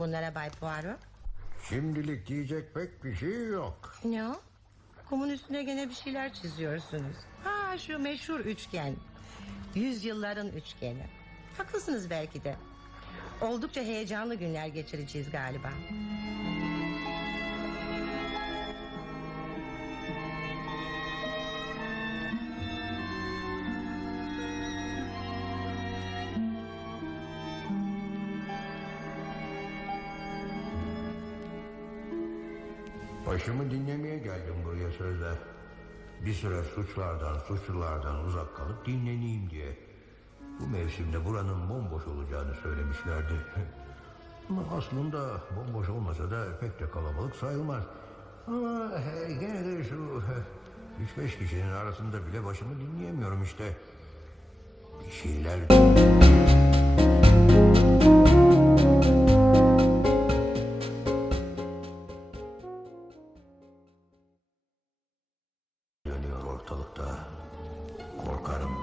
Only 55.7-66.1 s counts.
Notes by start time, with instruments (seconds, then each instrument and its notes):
Already playing: upright bass G#1, nylon-string guitar G#2 F#3 A#3 C4, trombone C4
55.70 cross-stick, snare
55.96 nylon-string guitar F3 C4 D#4, kick, snare
56.20 upright bass C#2, nylon-string guitar C#3, kick, cross-stick, snare
56.46 upright bass C#2, snare
56.72 snare
56.97 nylon-string guitar F3 C4 D#4, kick, snare
57.23 upright bass G#1, nylon-string guitar G#2, kick, cross-stick, snare
57.30 trombone F3
57.48 nylon-string guitar F3 C4 D#4, snare
57.54 trombone G#3
57.74 snare
57.81 trombone C4
58.00 nylon-string guitar F3 C4 D#4, kick, snare
58.04 trombone D#4
58.25 upright bass C#2, nylon-string guitar C#3 F3 C4 D#4, kick, cross-stick, snare
58.32 trombone F4
58.50 upright bass C#2, snare
58.55 trombone D#4
58.76 nylon-string guitar F3 C4 D#4, snare
58.82 trombone C#4
59.02 trombone C4, kick, cross-stick, snare
59.27 upright bass G#1, nylon-string guitar G#2, kick, snare
59.53 nylon-string guitar F3 C4 D#4, snare
59.78 cross-stick, snare
60.04 nylon-string guitar C#4 G#4 C5, kick, snare
60.29 upright bass A#1, nylon-string guitar A#3, kick, cross-stick, snare
60.55 upright bass A#1, snare
60.80 snare
61.05 nylon-string guitar C#4 G#4 C5, kick, snare
61.31 upright bass F2, nylon-string guitar F3, kick, cross-stick, snare
61.57 nylon-string guitar C#4 G#4 C5, snare
61.83 snare
62.08 nylon-string guitar C#4 G#4 C5, kick, snare
62.33 upright bass A#1, nylon-string guitar A#3 C#4 G#4 C5, kick, cross-stick, snare
62.40 trombone G#4
62.59 upright bass A#1, snare
62.63 trombone F#4
62.84 nylon-string guitar C#4 G#4 C5, snare
62.90 trombone F4
63.10 trombone D#4, kick, cross-stick, snare
63.35 upright bass F2, nylon-string guitar F3, kick, snare
63.41 trombone C#4
63.61 nylon-string guitar C#4 G#4 C5, snare
63.87 cross-stick, snare
64.12 nylon-string guitar C#4 G#4 C5, kick, snare